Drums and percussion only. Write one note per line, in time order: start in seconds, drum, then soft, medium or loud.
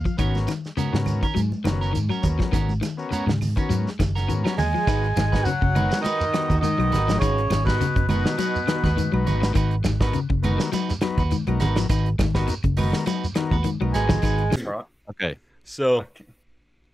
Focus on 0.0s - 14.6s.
0.05 kick medium
0.05 shekere soft
0.18 kick medium
0.18 closed hi-hat medium
0.18 claves medium
0.18 shekere medium
0.35 snare soft
0.35 high conga medium
0.35 shekere soft
0.47 snare soft
0.47 closed hi-hat soft
0.47 high conga medium
0.47 claves medium
0.47 shekere medium
0.64 snare soft
0.64 shekere soft
0.77 closed hi-hat medium
0.77 high conga medium
0.77 shekere medium
0.94 snare medium
0.94 shekere soft
1.06 closed hi-hat medium
1.06 low conga medium
1.06 claves medium
1.06 shekere medium
1.23 kick medium
1.23 closed hi-hat soft
1.23 shekere soft
1.36 closed hi-hat medium
1.36 high conga medium
1.36 shekere medium
1.52 high conga medium
1.52 shekere soft
1.65 snare medium
1.65 closed hi-hat soft
1.65 high conga medium
1.65 claves medium
1.65 shekere medium
1.82 shekere soft
1.95 closed hi-hat medium
1.95 high conga medium
1.95 shekere medium
2.10 claves medium
2.10 shekere soft
2.23 kick medium
2.23 closed hi-hat medium
2.23 low conga medium
2.23 shekere medium
2.40 kick medium
2.40 snare soft
2.40 shekere soft
2.53 kick medium
2.53 snare soft
2.53 closed hi-hat medium
2.53 claves medium
2.53 shekere medium
2.69 high conga medium
2.69 shekere soft
2.83 snare soft
2.83 closed hi-hat medium
2.83 high conga medium
2.83 claves medium
2.83 shekere medium
2.99 shekere soft
3.12 closed hi-hat medium
3.12 high conga medium
3.12 shekere medium
3.29 snare medium
3.29 low conga medium
3.29 shekere soft
3.41 open hi-hat medium
3.41 low conga medium
3.41 claves medium
3.41 shekere medium
3.57 kick medium
3.57 closed hi-hat soft
3.57 shekere soft
3.71 closed hi-hat medium
3.71 high conga medium
3.71 shekere medium
3.87 snare soft
3.87 shekere soft
4.00 kick medium
4.00 snare medium
4.00 closed hi-hat medium
4.00 high conga medium
4.00 claves medium
4.00 shekere medium
4.17 snare soft
4.17 closed hi-hat soft
4.17 shekere soft
4.29 closed hi-hat medium
4.29 high conga medium
4.29 shekere medium
4.46 snare medium
4.46 closed hi-hat soft
4.46 claves medium
4.46 shekere soft
4.59 open hi-hat medium
4.59 low conga medium
4.59 shekere medium
4.75 shekere soft
4.87 kick medium
4.87 snare soft
4.87 crash medium
4.87 claves medium
4.87 shekere medium
5.04 closed hi-hat soft
5.16 snare medium
5.16 closed hi-hat medium
5.16 high conga loud
5.16 claves medium
5.16 shekere medium
5.33 kick medium
5.33 snare medium
5.33 shekere soft
5.45 closed hi-hat medium
5.45 shekere medium
5.62 kick medium
5.75 closed hi-hat medium
5.75 high conga medium
5.75 low conga medium
5.75 claves medium
5.75 shekere soft
5.91 snare medium
5.91 high conga medium
5.91 shekere medium
6.04 closed hi-hat medium
6.04 high conga medium
6.04 shekere medium
6.21 shekere medium
6.34 snare medium
6.34 closed hi-hat medium
6.34 claves medium
6.50 kick medium
6.50 closed hi-hat soft
6.50 low conga medium
6.50 shekere soft
6.63 closed hi-hat medium
6.63 high conga medium
6.63 shekere medium
6.80 closed hi-hat soft
6.80 claves medium
6.92 snare soft
6.92 closed hi-hat medium
6.92 low conga medium
6.92 shekere soft
7.09 snare medium
7.09 closed hi-hat soft
7.09 high conga medium
7.09 shekere medium
7.21 kick loud
7.21 closed hi-hat medium
7.21 claves medium
7.21 shekere medium
7.38 closed hi-hat soft
7.50 snare medium
7.50 closed hi-hat medium
7.50 high conga loud
7.50 claves medium
7.50 shekere medium
7.67 kick medium
7.67 snare medium
7.67 shekere soft
7.81 snare soft
7.81 closed hi-hat medium
7.81 shekere medium
7.96 kick medium
7.96 closed hi-hat soft
8.09 closed hi-hat medium
8.09 high conga medium
8.09 low conga medium
8.09 claves medium
8.09 shekere soft
8.26 snare medium
8.26 shekere medium
8.38 closed hi-hat medium
8.38 high conga medium
8.38 shekere medium
8.56 shekere medium
8.68 snare medium
8.68 closed hi-hat medium
8.68 claves medium
8.84 kick medium
8.84 snare soft
8.84 high conga medium
8.84 low conga medium
8.84 shekere soft
8.98 closed hi-hat medium
8.98 high conga medium
8.98 shekere medium
9.13 high conga medium
9.13 claves medium
9.27 closed hi-hat medium
9.27 low conga medium
9.27 shekere soft
9.43 snare medium
9.43 high conga medium
9.43 shekere medium
9.55 kick medium
9.55 closed hi-hat medium
9.55 claves medium
9.55 shekere medium
9.71 closed hi-hat soft
9.84 snare medium
9.84 closed hi-hat soft
9.84 high conga medium
9.84 claves medium
9.84 shekere medium
10.01 kick medium
10.01 snare medium
10.01 shekere soft
10.13 closed hi-hat medium
10.13 shekere medium
10.30 kick medium
10.43 closed hi-hat medium
10.43 high conga medium
10.43 low conga medium
10.43 claves medium
10.43 shekere soft
10.60 snare medium
10.60 shekere medium
10.73 closed hi-hat medium
10.73 high conga loud
10.73 shekere medium
10.89 snare soft
10.89 shekere medium
11.01 snare medium
11.01 closed hi-hat medium
11.01 claves medium
11.18 kick medium
11.18 closed hi-hat soft
11.18 shekere soft
11.31 closed hi-hat medium
11.31 high conga medium
11.31 shekere medium
11.47 closed hi-hat soft
11.47 high conga medium
11.47 claves medium
11.60 snare soft
11.60 closed hi-hat medium
11.60 low conga medium
11.60 shekere soft
11.76 snare medium
11.76 closed hi-hat soft
11.76 shekere medium
11.89 kick loud
11.89 closed hi-hat medium
11.89 claves medium
11.89 shekere medium
12.06 closed hi-hat soft
12.19 kick medium
12.19 snare medium
12.19 closed hi-hat medium
12.19 high conga medium
12.19 claves medium
12.19 shekere medium
12.35 kick medium
12.35 snare medium
12.35 shekere soft
12.48 snare soft
12.48 closed hi-hat medium
12.48 shekere medium
12.64 kick medium
12.64 closed hi-hat soft
12.77 open hi-hat medium
12.77 high conga medium
12.77 low conga medium
12.77 claves medium
12.77 shekere soft
12.93 snare medium
12.93 high conga medium
12.93 shekere medium
13.06 closed hi-hat medium
13.06 high conga medium
13.06 shekere medium
13.24 shekere medium
13.35 snare medium
13.35 closed hi-hat medium
13.35 claves medium
13.51 kick medium
13.51 high conga medium
13.51 shekere soft
13.64 closed hi-hat medium
13.64 high conga medium
13.64 shekere medium
13.82 high conga medium
13.82 claves medium
13.94 snare soft
13.94 closed hi-hat medium
13.94 shekere soft
14.09 kick medium
14.09 snare medium
14.09 low conga loud
14.09 shekere medium
14.22 kick loud
14.22 closed hi-hat medium
14.22 claves medium
14.22 shekere medium
14.38 closed hi-hat soft
14.52 snare medium
14.52 closed hi-hat medium
14.52 high conga medium